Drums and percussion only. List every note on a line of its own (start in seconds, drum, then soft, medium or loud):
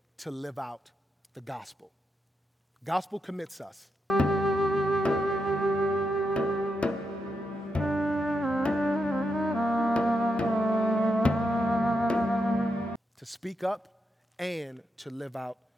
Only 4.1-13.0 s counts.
4.20 frame drum medium
5.05 frame drum medium
6.36 frame drum soft
6.83 frame drum medium
7.75 frame drum soft
8.66 frame drum soft
9.96 frame drum soft
10.39 frame drum soft
11.25 frame drum medium
12.10 frame drum medium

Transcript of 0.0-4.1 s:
to live out the gospel. Gospel commits us